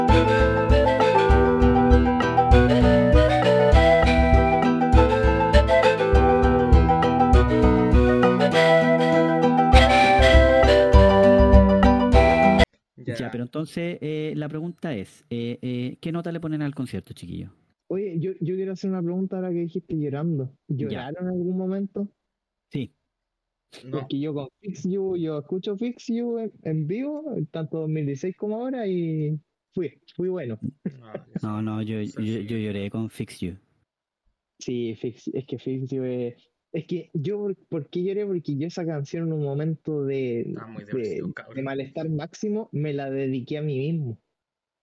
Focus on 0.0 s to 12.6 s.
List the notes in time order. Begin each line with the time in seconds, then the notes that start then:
0.07 A2 E4 A4 B4 C5 E5 A5, bombo low
0.24 E4 A4 C5 A5
0.39 E3 E4 C5 E5 A5, bombo low
0.57 E4 C5 A5
0.69 C4 E4 A4 C5 D5 E5 A5, bombo low
0.85 E4 C5 E5 A5
0.99 E3 E4 A4 C5 E5 A5, bombo rim
1.14 E4 G4 A4 B4 C5 E5 A5
1.28 E2 E4 G4 B4 E5 G5, bombo low
1.44 E4 B4 G5
1.60 B2 E4 B4 E5 G5, bombo low
1.75 E4 B4 G5
1.90 E3 E4 B4 E5 G5, bombo low
2.05 E4 B4 G5
2.20 B2 E4 G4 B4 E5 G5, bombo rim
2.37 E4 G4 B4 E5 G5
2.51 B2 F#4 B4 D#5 F#5, bombo low
2.67 A4 D5 D#5 F#5
2.74 B4 D#5
2.80 F#3 A4 B4 D5 D#5 F#5, bombo low
2.98 D#5 F#5
3.12 D#4 B4 D#5 F#5, bombo low
3.29 D5 D#5 F#5
3.42 F#3 A4 B4 D5 D#5 F#5, bombo rim
3.59 B4 D#5 F#5
3.72 E3 E4 G4 B4 E5, bombo low
3.76 B4 G5
3.91 E4 B4 G5
4.02 B3 E5 G5, bombo rim, bombo low
4.06 E4 B4 G5
4.18 G5, bombo low
4.22 E4 B4
4.32 G4 E5, bombo low
4.36 E4 B4 G5
4.52 E4 B4 G5
4.62 B3 E4 G4 B4 E5 G5, bombo rim
4.81 E4 G4 B4 E5 G5
4.92 A2 E4 B4, bombo low
4.97 E4 A4 C5 E5 A5
5.08 A4 C5 A5
5.12 E4 C5
5.23 E3 E5, bombo low
5.27 E4 C5 A5
5.40 E4 C5 A5
5.52 A3 E4 A4 D5 E5, bombo low
5.57 C5 A5
5.67 C5 E5 A5
5.72 E4 C5
5.82 E3 E4 A4 C5 E5 A5, bombo rim
5.97 E4 G4 A4 B4 C5 E5 A5
6.13 E2 E4 G4 B4 E5 G5, bombo low
6.29 E4 B4 G5
6.42 B2 E4 B4 E5 G5, bombo low
6.59 E4 B4 G5
6.72 E3 E4 B4 E5 G5, bombo low
6.88 E4 B4 G5
7.02 B2 E4 G4 B4 E5 G5, bombo rim
7.19 E4 G4 B4 E5 G5
7.33 B2 F#4 B4 D#5 F#5, bombo low
7.48 D#4 A4 D#5 F#5
7.62 F#3 B4 D#5 F#5, bombo low
7.77 D#5 F#5
7.91 B3 F#4 B4 D#5 F#5, bombo low
8.07 D#5 F#5
8.22 F#3 B4 D#5 F#5, bombo rim
8.38 A4 B4 D5 D#5 F#5
8.51 E3 E4 G4 B4 E5 G5
8.69 E4 B4 G5
8.81 B3 E4 B4 E5 G5
8.98 E4 B4 E5 G5
9.12 E4 B4 E5 G5
9.28 E4 B4 G5
9.42 B3 E4 G4 B4 E5 G5
9.57 E4 G4 B4 E5 G5
9.72 C3 E4 G4 C5 E5 G5, bombo low
9.80 C5 E5
9.87 E4 G4 C5 D5 E5 G5
10.03 E4 G4 C5 E5 G5
10.18 E4 C5 E5 G5, bombo low
10.32 E4 C5 E5 G5, bombo low
10.48 E4 C5 G5
10.63 E4 G4 B4 C5 D5 E5 G5, bombo rim, bombo low
10.79 E4 C5 G5
10.92 G2 G4 B4 D5 G5 B5, bombo low
10.97 D5
11.09 G4 B4 D5 G5 B5
11.23 B3 B4 D5 G5 B5
11.38 B4 D5 B5, bombo low
11.52 G3 B4 D5 G5 B5, bombo low
11.69 B4 D5 B5
11.83 B3 G4 B4 D5 G5 B5, bombo rim, bombo low
12.00 B4 D5 B5
12.12 E2 E4 G4 B4 E5 G5, bombo low
12.29 E4 G4 B4 E5 G5
12.43 G3 E4 B4 E5 G5
12.58 E4 B4 E5 G5, bombo low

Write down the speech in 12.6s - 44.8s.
Ya, pero entonces eh, la pregunta es, eh, eh, ¿qué nota le ponen al concierto, chiquillo? Oye, yo, yo quiero hacer una pregunta ahora que dijiste llorando. ¿Lloraron en algún momento? Sí. Porque yo con Fix You, yo escucho Fix You en, vivo, tanto 2016 como ahora, y fui, fui bueno. No, no, yo, yo, yo lloré con Fix You. Sí, es que Fix es que yo, ¿por qué lloré? Porque yo esa canción en un momento de, de, malestar máximo me la dediqué a mí mismo.